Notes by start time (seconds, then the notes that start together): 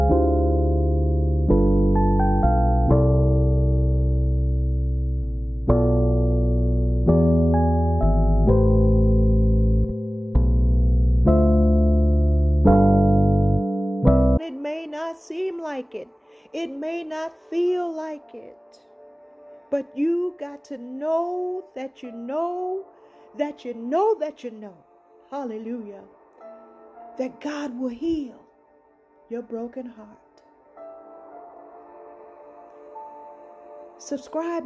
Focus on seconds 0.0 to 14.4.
Already playing: G#4 C5 F5 G#5
0.09 D2 D3 D4 E4 F4 G4 C5
1.48 G1 G3 D4 F4 A4 B4
1.96 A5
2.20 G5
2.43 B1 F5
2.87 C2 C3 C4 E4 A4
2.92 D5
5.23 A#1
5.67 B1 B2 B3 F4 A4 D5
7.06 E2 E3 B3 F#4 G#4 D5
7.54 G#5
8.01 G#1 E5
8.45 A2 A3 G4 B4
8.49 A1 C5
9.89 muted fingered electric bass stroke
10.35 B1
11.25 D2 D3 A3 F4 C5 E5
12.65 G1 G3 D4 A4 B4 F5
14.03 C3 C4 B4 D5
14.07 C2 E5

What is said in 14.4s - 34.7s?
it may not seem like it. It may not feel like it. But you got to know that you know that you know that you know. Hallelujah. That God will heal your broken heart. Subscribe